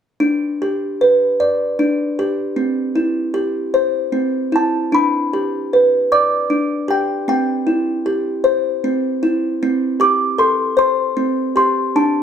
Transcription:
0, 0, Header, 1, 2, 480
1, 0, Start_track
1, 0, Key_signature, 1, "major"
1, 0, Tempo, 788436
1, 127, Time_signature, 6, 3, 24, 8
1, 3962, Tempo, 778210
1, 7485, End_track
2, 0, Start_track
2, 0, Title_t, "Music box"
2, 0, Program_c, 0, 10
2, 122, Note_on_c, 0, 62, 59
2, 376, Note_on_c, 0, 67, 54
2, 616, Note_on_c, 0, 71, 53
2, 852, Note_on_c, 0, 74, 72
2, 1083, Note_off_c, 0, 62, 0
2, 1091, Note_on_c, 0, 62, 54
2, 1326, Note_off_c, 0, 67, 0
2, 1333, Note_on_c, 0, 67, 59
2, 1561, Note_off_c, 0, 74, 0
2, 1561, Note_on_c, 0, 60, 62
2, 1562, Note_off_c, 0, 62, 0
2, 1562, Note_off_c, 0, 71, 0
2, 1565, Note_off_c, 0, 67, 0
2, 1799, Note_on_c, 0, 64, 56
2, 2033, Note_on_c, 0, 67, 58
2, 2276, Note_on_c, 0, 72, 72
2, 2503, Note_off_c, 0, 60, 0
2, 2510, Note_on_c, 0, 60, 64
2, 2746, Note_off_c, 0, 64, 0
2, 2753, Note_on_c, 0, 64, 62
2, 2774, Note_on_c, 0, 81, 70
2, 2880, Note_off_c, 0, 81, 0
2, 2997, Note_on_c, 0, 62, 60
2, 2998, Note_off_c, 0, 60, 0
2, 2998, Note_off_c, 0, 64, 0
2, 2999, Note_off_c, 0, 67, 0
2, 3001, Note_off_c, 0, 72, 0
2, 3010, Note_on_c, 0, 83, 76
2, 3247, Note_on_c, 0, 67, 56
2, 3490, Note_on_c, 0, 71, 52
2, 3725, Note_on_c, 0, 86, 78
2, 3727, Note_on_c, 0, 74, 70
2, 3751, Note_off_c, 0, 83, 0
2, 3950, Note_off_c, 0, 62, 0
2, 3957, Note_on_c, 0, 62, 55
2, 4186, Note_off_c, 0, 67, 0
2, 4193, Note_on_c, 0, 67, 57
2, 4207, Note_on_c, 0, 79, 67
2, 4217, Note_off_c, 0, 86, 0
2, 4436, Note_off_c, 0, 67, 0
2, 4437, Note_off_c, 0, 79, 0
2, 4438, Note_off_c, 0, 62, 0
2, 4438, Note_on_c, 0, 60, 65
2, 4442, Note_off_c, 0, 74, 0
2, 4443, Note_off_c, 0, 71, 0
2, 4444, Note_on_c, 0, 79, 66
2, 4676, Note_on_c, 0, 64, 58
2, 4919, Note_on_c, 0, 67, 60
2, 4956, Note_off_c, 0, 79, 0
2, 5153, Note_on_c, 0, 72, 76
2, 5394, Note_off_c, 0, 60, 0
2, 5401, Note_on_c, 0, 60, 59
2, 5632, Note_off_c, 0, 64, 0
2, 5639, Note_on_c, 0, 64, 57
2, 5878, Note_off_c, 0, 60, 0
2, 5879, Note_off_c, 0, 72, 0
2, 5881, Note_off_c, 0, 64, 0
2, 5881, Note_off_c, 0, 67, 0
2, 5885, Note_on_c, 0, 60, 71
2, 6115, Note_on_c, 0, 67, 59
2, 6121, Note_on_c, 0, 86, 82
2, 6353, Note_on_c, 0, 69, 58
2, 6358, Note_on_c, 0, 84, 80
2, 6368, Note_off_c, 0, 86, 0
2, 6581, Note_off_c, 0, 84, 0
2, 6590, Note_on_c, 0, 72, 80
2, 6601, Note_on_c, 0, 84, 81
2, 6828, Note_off_c, 0, 60, 0
2, 6835, Note_on_c, 0, 60, 66
2, 7069, Note_off_c, 0, 67, 0
2, 7076, Note_off_c, 0, 84, 0
2, 7076, Note_on_c, 0, 67, 63
2, 7083, Note_on_c, 0, 84, 79
2, 7315, Note_off_c, 0, 72, 0
2, 7316, Note_off_c, 0, 69, 0
2, 7319, Note_off_c, 0, 60, 0
2, 7319, Note_off_c, 0, 67, 0
2, 7323, Note_on_c, 0, 62, 72
2, 7325, Note_on_c, 0, 81, 65
2, 7330, Note_off_c, 0, 84, 0
2, 7485, Note_off_c, 0, 62, 0
2, 7485, Note_off_c, 0, 81, 0
2, 7485, End_track
0, 0, End_of_file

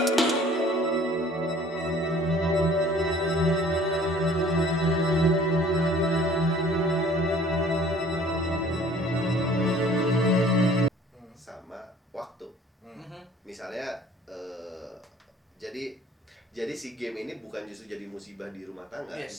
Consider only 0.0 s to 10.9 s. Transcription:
0, 0, Header, 1, 4, 480
1, 0, Start_track
1, 0, Tempo, 500000
1, 10449, End_track
2, 0, Start_track
2, 0, Title_t, "Synth texture"
2, 0, Program_c, 0, 99
2, 0, Note_on_c, 0, 64, 80
2, 0, Note_on_c, 0, 76, 83
2, 377, Note_off_c, 0, 64, 0
2, 377, Note_off_c, 0, 76, 0
2, 389, Note_on_c, 0, 64, 75
2, 389, Note_on_c, 0, 76, 80
2, 10449, Note_off_c, 0, 64, 0
2, 10449, Note_off_c, 0, 76, 0
2, 10449, End_track
3, 0, Start_track
3, 0, Title_t, "Ambient pad"
3, 0, Program_c, 1, 92
3, 0, Note_on_c, 1, 59, 81
3, 0, Note_on_c, 1, 66, 74
3, 0, Note_on_c, 1, 69, 74
3, 0, Note_on_c, 1, 73, 77
3, 0, Note_on_c, 1, 74, 91
3, 348, Note_off_c, 1, 69, 0
3, 349, Note_off_c, 1, 59, 0
3, 349, Note_off_c, 1, 73, 0
3, 350, Note_off_c, 1, 66, 0
3, 350, Note_off_c, 1, 74, 0
3, 386, Note_on_c, 1, 40, 78
3, 386, Note_on_c, 1, 67, 69
3, 386, Note_on_c, 1, 74, 86
3, 387, Note_on_c, 1, 52, 72
3, 387, Note_on_c, 1, 66, 71
3, 7175, Note_off_c, 1, 40, 0
3, 7175, Note_off_c, 1, 67, 0
3, 7175, Note_off_c, 1, 74, 0
3, 7176, Note_off_c, 1, 52, 0
3, 7176, Note_off_c, 1, 66, 0
3, 7213, Note_on_c, 1, 47, 78
3, 7213, Note_on_c, 1, 54, 72
3, 7213, Note_on_c, 1, 62, 72
3, 7213, Note_on_c, 1, 73, 86
3, 7214, Note_on_c, 1, 69, 74
3, 10449, Note_off_c, 1, 47, 0
3, 10449, Note_off_c, 1, 54, 0
3, 10449, Note_off_c, 1, 62, 0
3, 10449, Note_off_c, 1, 69, 0
3, 10449, Note_off_c, 1, 73, 0
3, 10449, End_track
4, 0, Start_track
4, 0, Title_t, "Drums"
4, 68, Note_on_c, 9, 42, 55
4, 164, Note_off_c, 9, 42, 0
4, 175, Note_on_c, 9, 38, 114
4, 271, Note_off_c, 9, 38, 0
4, 282, Note_on_c, 9, 42, 39
4, 378, Note_off_c, 9, 42, 0
4, 10449, End_track
0, 0, End_of_file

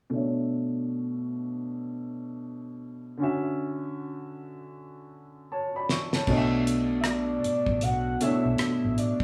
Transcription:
0, 0, Header, 1, 6, 480
1, 0, Start_track
1, 0, Key_signature, 2, "minor"
1, 0, Tempo, 769231
1, 74, Time_signature, 4, 2, 24, 8
1, 5762, End_track
2, 0, Start_track
2, 0, Title_t, "Soft synth lead"
2, 0, Program_c, 0, 80
2, 4372, Note_on_c, 0, 76, 62
2, 4401, Note_on_c, 0, 74, 90
2, 4410, Note_off_c, 0, 76, 0
2, 4886, Note_on_c, 0, 78, 109
2, 4895, Note_off_c, 0, 74, 0
2, 5126, Note_on_c, 0, 76, 100
2, 5136, Note_off_c, 0, 78, 0
2, 5605, Note_on_c, 0, 74, 88
2, 5614, Note_off_c, 0, 76, 0
2, 5762, Note_off_c, 0, 74, 0
2, 5762, End_track
3, 0, Start_track
3, 0, Title_t, "Upright piano"
3, 0, Program_c, 1, 0
3, 61, Note_on_c, 1, 47, 57
3, 71, Note_on_c, 1, 57, 52
3, 82, Note_on_c, 1, 62, 51
3, 90, Note_on_c, 1, 73, 54
3, 98, Note_on_c, 1, 76, 60
3, 172, Control_c, 1, 64, 127
3, 1962, Note_off_c, 1, 47, 0
3, 1967, Note_off_c, 1, 57, 0
3, 1973, Note_off_c, 1, 62, 0
3, 1976, Note_off_c, 1, 73, 0
3, 1981, Note_off_c, 1, 76, 0
3, 1981, Note_on_c, 1, 50, 60
3, 1994, Note_on_c, 1, 61, 53
3, 2002, Control_c, 1, 64, 0
3, 2008, Note_on_c, 1, 66, 52
3, 2017, Note_on_c, 1, 76, 67
3, 2130, Control_c, 1, 64, 127
3, 3420, Note_off_c, 1, 76, 0
3, 3443, Note_on_c, 1, 81, 53
3, 3448, Note_on_c, 1, 73, 47
3, 3580, Note_off_c, 1, 81, 0
3, 3583, Note_off_c, 1, 73, 0
3, 3594, Note_on_c, 1, 83, 57
3, 3598, Note_on_c, 1, 74, 44
3, 3642, Note_off_c, 1, 50, 0
3, 3649, Note_off_c, 1, 61, 0
3, 3656, Note_off_c, 1, 66, 0
3, 3675, Note_off_c, 1, 83, 0
3, 3677, Note_off_c, 1, 74, 0
3, 3685, Note_on_c, 1, 85, 53
3, 3686, Note_on_c, 1, 76, 43
3, 3821, Note_off_c, 1, 76, 0
3, 3821, Note_off_c, 1, 85, 0
3, 3832, Note_on_c, 1, 81, 52
3, 3836, Note_on_c, 1, 73, 38
3, 3917, Note_on_c, 1, 47, 73
3, 3920, Control_c, 1, 64, 0
3, 3923, Note_on_c, 1, 57, 69
3, 3927, Note_on_c, 1, 62, 69
3, 3933, Note_on_c, 1, 74, 68
3, 3937, Note_on_c, 1, 75, 67
3, 3975, Note_off_c, 1, 75, 0
3, 3976, Note_on_c, 1, 76, 84
3, 4033, Control_c, 1, 64, 127
3, 4055, Note_off_c, 1, 81, 0
3, 4057, Note_off_c, 1, 73, 0
3, 4813, Note_off_c, 1, 47, 0
3, 4816, Note_off_c, 1, 57, 0
3, 4818, Note_off_c, 1, 62, 0
3, 4821, Note_off_c, 1, 74, 0
3, 4842, Note_off_c, 1, 76, 0
3, 5120, Note_on_c, 1, 47, 65
3, 5125, Note_on_c, 1, 57, 56
3, 5126, Note_on_c, 1, 62, 55
3, 5132, Note_on_c, 1, 73, 49
3, 5137, Note_on_c, 1, 76, 66
3, 5762, Note_off_c, 1, 47, 0
3, 5762, Note_off_c, 1, 57, 0
3, 5762, Note_off_c, 1, 62, 0
3, 5762, Note_off_c, 1, 73, 0
3, 5762, Note_off_c, 1, 76, 0
3, 5762, End_track
4, 0, Start_track
4, 0, Title_t, "Fingered electric bass"
4, 0, Program_c, 2, 33
4, 3919, Note_on_c, 2, 35, 73
4, 4611, Note_off_c, 2, 35, 0
4, 4788, Note_on_c, 2, 33, 75
4, 4865, Note_off_c, 2, 33, 0
4, 4887, Note_on_c, 2, 35, 75
4, 5089, Note_off_c, 2, 35, 0
4, 5275, Note_on_c, 2, 35, 72
4, 5348, Note_off_c, 2, 35, 0
4, 5519, Note_on_c, 2, 33, 72
4, 5591, Note_off_c, 2, 33, 0
4, 5762, End_track
5, 0, Start_track
5, 0, Title_t, "Muted fingered electric bass strokes"
5, 4647, Note_on_c, 9, 29, 36
5, 4710, Note_off_c, 9, 29, 0
5, 5762, End_track
6, 0, Start_track
6, 0, Title_t, "Drums"
6, 3678, Note_on_c, 9, 38, 73
6, 3740, Note_off_c, 9, 38, 0
6, 3825, Note_on_c, 9, 38, 77
6, 3887, Note_off_c, 9, 38, 0
6, 3912, Note_on_c, 9, 49, 67
6, 3915, Note_on_c, 9, 36, 92
6, 3974, Note_off_c, 9, 49, 0
6, 3977, Note_off_c, 9, 36, 0
6, 4163, Note_on_c, 9, 42, 64
6, 4225, Note_off_c, 9, 42, 0
6, 4391, Note_on_c, 9, 37, 100
6, 4396, Note_on_c, 9, 42, 67
6, 4453, Note_off_c, 9, 37, 0
6, 4459, Note_off_c, 9, 42, 0
6, 4645, Note_on_c, 9, 42, 49
6, 4708, Note_off_c, 9, 42, 0
6, 4783, Note_on_c, 9, 36, 74
6, 4845, Note_off_c, 9, 36, 0
6, 4875, Note_on_c, 9, 42, 71
6, 4937, Note_off_c, 9, 42, 0
6, 5121, Note_on_c, 9, 42, 65
6, 5184, Note_off_c, 9, 42, 0
6, 5356, Note_on_c, 9, 42, 69
6, 5362, Note_on_c, 9, 37, 90
6, 5419, Note_off_c, 9, 42, 0
6, 5424, Note_off_c, 9, 37, 0
6, 5603, Note_on_c, 9, 42, 52
6, 5665, Note_off_c, 9, 42, 0
6, 5742, Note_on_c, 9, 36, 79
6, 5762, Note_off_c, 9, 36, 0
6, 5762, End_track
0, 0, End_of_file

